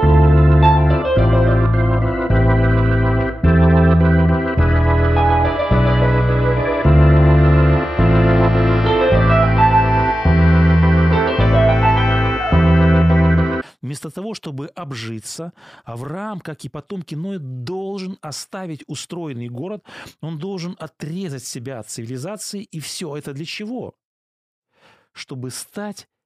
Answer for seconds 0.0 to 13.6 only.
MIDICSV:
0, 0, Header, 1, 5, 480
1, 0, Start_track
1, 0, Key_signature, 0, "minor"
1, 0, Tempo, 567644
1, 29, Time_signature, 4, 2, 24, 8
1, 11515, End_track
2, 0, Start_track
2, 0, Title_t, "Clean electric guitar"
2, 0, Program_c, 0, 27
2, 0, Note_on_c, 0, 69, 88
2, 264, Note_off_c, 0, 69, 0
2, 529, Note_on_c, 0, 81, 89
2, 651, Note_off_c, 0, 81, 0
2, 651, Note_on_c, 0, 79, 91
2, 755, Note_off_c, 0, 79, 0
2, 763, Note_on_c, 0, 74, 87
2, 877, Note_off_c, 0, 74, 0
2, 888, Note_on_c, 0, 72, 87
2, 994, Note_off_c, 0, 72, 0
2, 1002, Note_on_c, 0, 74, 92
2, 1122, Note_off_c, 0, 74, 0
2, 1122, Note_on_c, 0, 72, 85
2, 1240, Note_off_c, 0, 72, 0
2, 1240, Note_on_c, 0, 74, 97
2, 2643, Note_off_c, 0, 74, 0
2, 4367, Note_on_c, 0, 80, 97
2, 4474, Note_off_c, 0, 80, 0
2, 4485, Note_on_c, 0, 80, 80
2, 4594, Note_off_c, 0, 80, 0
2, 4606, Note_on_c, 0, 74, 94
2, 4720, Note_off_c, 0, 74, 0
2, 4731, Note_on_c, 0, 74, 86
2, 4829, Note_off_c, 0, 74, 0
2, 4839, Note_on_c, 0, 74, 94
2, 4952, Note_off_c, 0, 74, 0
2, 4962, Note_on_c, 0, 74, 92
2, 5088, Note_off_c, 0, 74, 0
2, 5088, Note_on_c, 0, 71, 93
2, 6488, Note_off_c, 0, 71, 0
2, 7494, Note_on_c, 0, 69, 99
2, 7604, Note_off_c, 0, 69, 0
2, 7618, Note_on_c, 0, 72, 91
2, 7734, Note_off_c, 0, 72, 0
2, 7734, Note_on_c, 0, 74, 87
2, 7845, Note_off_c, 0, 74, 0
2, 7860, Note_on_c, 0, 76, 89
2, 7971, Note_off_c, 0, 76, 0
2, 7971, Note_on_c, 0, 79, 92
2, 8083, Note_off_c, 0, 79, 0
2, 8102, Note_on_c, 0, 81, 90
2, 8200, Note_off_c, 0, 81, 0
2, 8210, Note_on_c, 0, 81, 99
2, 8668, Note_off_c, 0, 81, 0
2, 9409, Note_on_c, 0, 69, 92
2, 9533, Note_off_c, 0, 69, 0
2, 9533, Note_on_c, 0, 72, 95
2, 9638, Note_off_c, 0, 72, 0
2, 9643, Note_on_c, 0, 74, 98
2, 9759, Note_off_c, 0, 74, 0
2, 9763, Note_on_c, 0, 76, 90
2, 9873, Note_off_c, 0, 76, 0
2, 9883, Note_on_c, 0, 79, 89
2, 9998, Note_off_c, 0, 79, 0
2, 10001, Note_on_c, 0, 81, 93
2, 10112, Note_off_c, 0, 81, 0
2, 10123, Note_on_c, 0, 79, 107
2, 10584, Note_off_c, 0, 79, 0
2, 11515, End_track
3, 0, Start_track
3, 0, Title_t, "Tonewheel organ"
3, 0, Program_c, 1, 16
3, 19, Note_on_c, 1, 60, 75
3, 22, Note_on_c, 1, 64, 72
3, 22, Note_on_c, 1, 65, 67
3, 25, Note_on_c, 1, 69, 92
3, 858, Note_off_c, 1, 60, 0
3, 859, Note_off_c, 1, 64, 0
3, 859, Note_off_c, 1, 65, 0
3, 861, Note_off_c, 1, 69, 0
3, 977, Note_on_c, 1, 64, 81
3, 981, Note_on_c, 1, 60, 92
3, 983, Note_on_c, 1, 65, 77
3, 983, Note_on_c, 1, 67, 92
3, 1401, Note_off_c, 1, 64, 0
3, 1403, Note_off_c, 1, 60, 0
3, 1404, Note_off_c, 1, 65, 0
3, 1404, Note_off_c, 1, 67, 0
3, 1466, Note_on_c, 1, 64, 62
3, 1467, Note_on_c, 1, 60, 70
3, 1467, Note_on_c, 1, 72, 82
3, 1468, Note_on_c, 1, 65, 70
3, 1677, Note_off_c, 1, 60, 0
3, 1677, Note_off_c, 1, 64, 0
3, 1678, Note_off_c, 1, 65, 0
3, 1678, Note_off_c, 1, 72, 0
3, 1702, Note_on_c, 1, 60, 68
3, 1705, Note_on_c, 1, 64, 59
3, 1707, Note_on_c, 1, 65, 63
3, 1707, Note_on_c, 1, 71, 69
3, 1915, Note_off_c, 1, 60, 0
3, 1917, Note_off_c, 1, 64, 0
3, 1918, Note_off_c, 1, 65, 0
3, 1918, Note_off_c, 1, 71, 0
3, 1946, Note_on_c, 1, 60, 94
3, 1946, Note_on_c, 1, 64, 86
3, 1948, Note_on_c, 1, 71, 97
3, 1950, Note_on_c, 1, 67, 79
3, 2783, Note_off_c, 1, 60, 0
3, 2783, Note_off_c, 1, 64, 0
3, 2784, Note_off_c, 1, 71, 0
3, 2785, Note_off_c, 1, 67, 0
3, 2908, Note_on_c, 1, 64, 91
3, 2909, Note_on_c, 1, 60, 97
3, 2909, Note_on_c, 1, 67, 92
3, 2911, Note_on_c, 1, 69, 108
3, 3328, Note_off_c, 1, 60, 0
3, 3328, Note_off_c, 1, 64, 0
3, 3328, Note_off_c, 1, 67, 0
3, 3329, Note_off_c, 1, 69, 0
3, 3385, Note_on_c, 1, 60, 86
3, 3385, Note_on_c, 1, 64, 71
3, 3386, Note_on_c, 1, 67, 79
3, 3388, Note_on_c, 1, 71, 95
3, 3598, Note_off_c, 1, 60, 0
3, 3598, Note_off_c, 1, 64, 0
3, 3598, Note_off_c, 1, 67, 0
3, 3599, Note_off_c, 1, 71, 0
3, 3622, Note_on_c, 1, 60, 83
3, 3624, Note_on_c, 1, 64, 74
3, 3627, Note_on_c, 1, 67, 77
3, 3629, Note_on_c, 1, 71, 88
3, 3837, Note_off_c, 1, 60, 0
3, 3837, Note_off_c, 1, 64, 0
3, 3839, Note_off_c, 1, 67, 0
3, 3840, Note_off_c, 1, 71, 0
3, 3872, Note_on_c, 1, 62, 88
3, 3873, Note_on_c, 1, 64, 84
3, 3875, Note_on_c, 1, 68, 79
3, 3877, Note_on_c, 1, 71, 98
3, 4707, Note_off_c, 1, 62, 0
3, 4707, Note_off_c, 1, 64, 0
3, 4708, Note_off_c, 1, 68, 0
3, 4709, Note_off_c, 1, 71, 0
3, 4829, Note_on_c, 1, 62, 88
3, 4830, Note_on_c, 1, 64, 80
3, 4831, Note_on_c, 1, 68, 84
3, 4833, Note_on_c, 1, 71, 87
3, 5249, Note_off_c, 1, 62, 0
3, 5249, Note_off_c, 1, 64, 0
3, 5250, Note_off_c, 1, 68, 0
3, 5251, Note_off_c, 1, 71, 0
3, 5313, Note_on_c, 1, 71, 79
3, 5314, Note_on_c, 1, 62, 68
3, 5314, Note_on_c, 1, 64, 64
3, 5314, Note_on_c, 1, 68, 60
3, 5522, Note_off_c, 1, 71, 0
3, 5523, Note_off_c, 1, 62, 0
3, 5523, Note_off_c, 1, 64, 0
3, 5523, Note_off_c, 1, 68, 0
3, 5551, Note_on_c, 1, 62, 69
3, 5551, Note_on_c, 1, 68, 66
3, 5553, Note_on_c, 1, 64, 66
3, 5556, Note_on_c, 1, 74, 75
3, 5761, Note_off_c, 1, 62, 0
3, 5761, Note_off_c, 1, 68, 0
3, 5763, Note_off_c, 1, 64, 0
3, 5764, Note_off_c, 1, 74, 0
3, 5786, Note_on_c, 1, 60, 92
3, 5788, Note_on_c, 1, 64, 85
3, 5789, Note_on_c, 1, 65, 86
3, 5789, Note_on_c, 1, 69, 101
3, 6624, Note_off_c, 1, 60, 0
3, 6624, Note_off_c, 1, 64, 0
3, 6625, Note_off_c, 1, 65, 0
3, 6625, Note_off_c, 1, 69, 0
3, 6749, Note_on_c, 1, 60, 109
3, 6750, Note_on_c, 1, 65, 95
3, 6753, Note_on_c, 1, 69, 116
3, 6754, Note_on_c, 1, 64, 94
3, 7169, Note_off_c, 1, 60, 0
3, 7169, Note_off_c, 1, 65, 0
3, 7171, Note_off_c, 1, 64, 0
3, 7171, Note_off_c, 1, 69, 0
3, 7226, Note_on_c, 1, 65, 79
3, 7227, Note_on_c, 1, 60, 92
3, 7227, Note_on_c, 1, 64, 77
3, 7229, Note_on_c, 1, 69, 95
3, 7439, Note_off_c, 1, 60, 0
3, 7439, Note_off_c, 1, 64, 0
3, 7439, Note_off_c, 1, 65, 0
3, 7440, Note_off_c, 1, 69, 0
3, 7467, Note_on_c, 1, 60, 72
3, 7471, Note_on_c, 1, 64, 69
3, 7472, Note_on_c, 1, 65, 68
3, 7474, Note_on_c, 1, 69, 78
3, 7679, Note_off_c, 1, 60, 0
3, 7681, Note_off_c, 1, 64, 0
3, 7682, Note_off_c, 1, 65, 0
3, 7683, Note_off_c, 1, 69, 0
3, 7704, Note_on_c, 1, 60, 83
3, 7705, Note_on_c, 1, 67, 74
3, 7708, Note_on_c, 1, 64, 72
3, 7709, Note_on_c, 1, 71, 92
3, 8542, Note_off_c, 1, 60, 0
3, 8543, Note_off_c, 1, 67, 0
3, 8544, Note_off_c, 1, 64, 0
3, 8544, Note_off_c, 1, 71, 0
3, 8669, Note_on_c, 1, 60, 93
3, 8669, Note_on_c, 1, 64, 80
3, 8670, Note_on_c, 1, 67, 82
3, 8672, Note_on_c, 1, 71, 99
3, 9088, Note_off_c, 1, 60, 0
3, 9088, Note_off_c, 1, 64, 0
3, 9089, Note_off_c, 1, 67, 0
3, 9090, Note_off_c, 1, 71, 0
3, 9153, Note_on_c, 1, 60, 91
3, 9155, Note_on_c, 1, 64, 72
3, 9155, Note_on_c, 1, 71, 94
3, 9156, Note_on_c, 1, 67, 80
3, 9362, Note_off_c, 1, 60, 0
3, 9363, Note_off_c, 1, 64, 0
3, 9363, Note_off_c, 1, 71, 0
3, 9364, Note_off_c, 1, 67, 0
3, 9387, Note_on_c, 1, 60, 70
3, 9389, Note_on_c, 1, 64, 64
3, 9389, Note_on_c, 1, 67, 66
3, 9389, Note_on_c, 1, 71, 83
3, 9599, Note_off_c, 1, 60, 0
3, 9600, Note_off_c, 1, 64, 0
3, 9600, Note_off_c, 1, 67, 0
3, 9600, Note_off_c, 1, 71, 0
3, 9625, Note_on_c, 1, 60, 76
3, 9628, Note_on_c, 1, 67, 72
3, 9628, Note_on_c, 1, 71, 85
3, 9629, Note_on_c, 1, 64, 74
3, 10462, Note_off_c, 1, 60, 0
3, 10463, Note_off_c, 1, 64, 0
3, 10463, Note_off_c, 1, 67, 0
3, 10463, Note_off_c, 1, 71, 0
3, 10586, Note_on_c, 1, 60, 90
3, 10587, Note_on_c, 1, 64, 82
3, 10587, Note_on_c, 1, 67, 83
3, 10591, Note_on_c, 1, 71, 107
3, 11006, Note_off_c, 1, 60, 0
3, 11006, Note_off_c, 1, 64, 0
3, 11007, Note_off_c, 1, 67, 0
3, 11008, Note_off_c, 1, 71, 0
3, 11072, Note_on_c, 1, 60, 87
3, 11074, Note_on_c, 1, 64, 83
3, 11076, Note_on_c, 1, 71, 91
3, 11077, Note_on_c, 1, 67, 73
3, 11281, Note_off_c, 1, 60, 0
3, 11281, Note_off_c, 1, 64, 0
3, 11282, Note_off_c, 1, 71, 0
3, 11283, Note_off_c, 1, 67, 0
3, 11308, Note_on_c, 1, 64, 81
3, 11309, Note_on_c, 1, 60, 85
3, 11310, Note_on_c, 1, 71, 90
3, 11313, Note_on_c, 1, 67, 86
3, 11515, Note_off_c, 1, 60, 0
3, 11515, Note_off_c, 1, 64, 0
3, 11515, Note_off_c, 1, 67, 0
3, 11515, Note_off_c, 1, 71, 0
3, 11515, End_track
4, 0, Start_track
4, 0, Title_t, "Horn section"
4, 0, Program_c, 2, 61
4, 3876, Note_on_c, 2, 62, 74
4, 3877, Note_on_c, 2, 56, 76
4, 3877, Note_on_c, 2, 64, 85
4, 5777, Note_off_c, 2, 56, 0
4, 5778, Note_off_c, 2, 64, 0
4, 5799, Note_on_c, 2, 53, 93
4, 5800, Note_on_c, 2, 60, 82
4, 7682, Note_off_c, 2, 62, 0
4, 7698, Note_off_c, 2, 53, 0
4, 7712, Note_on_c, 2, 67, 90
4, 7715, Note_on_c, 2, 57, 82
4, 9613, Note_off_c, 2, 67, 0
4, 9632, Note_on_c, 2, 69, 97
4, 11515, Note_off_c, 2, 57, 0
4, 11515, Note_off_c, 2, 60, 0
4, 11515, Note_off_c, 2, 69, 0
4, 11515, End_track
5, 0, Start_track
5, 0, Title_t, "Fingered electric bass"
5, 0, Program_c, 3, 33
5, 23, Note_on_c, 3, 38, 102
5, 772, Note_off_c, 3, 38, 0
5, 988, Note_on_c, 3, 33, 99
5, 1736, Note_off_c, 3, 33, 0
5, 1944, Note_on_c, 3, 33, 98
5, 2694, Note_off_c, 3, 33, 0
5, 2905, Note_on_c, 3, 40, 104
5, 3655, Note_off_c, 3, 40, 0
5, 3865, Note_on_c, 3, 28, 94
5, 4616, Note_off_c, 3, 28, 0
5, 4828, Note_on_c, 3, 35, 103
5, 5577, Note_off_c, 3, 35, 0
5, 5792, Note_on_c, 3, 38, 93
5, 6540, Note_off_c, 3, 38, 0
5, 6753, Note_on_c, 3, 33, 105
5, 7500, Note_off_c, 3, 33, 0
5, 7709, Note_on_c, 3, 33, 101
5, 8457, Note_off_c, 3, 33, 0
5, 8669, Note_on_c, 3, 40, 103
5, 9417, Note_off_c, 3, 40, 0
5, 9626, Note_on_c, 3, 33, 97
5, 10375, Note_off_c, 3, 33, 0
5, 10589, Note_on_c, 3, 40, 110
5, 11336, Note_off_c, 3, 40, 0
5, 11515, End_track
0, 0, End_of_file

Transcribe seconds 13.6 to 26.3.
вместо того, чтобы обжиться, Авраам, как и потомки Ноя, должен оставить устроенный город, он должен отрезать себя от цивилизации, и все это для чего? Чтобы стать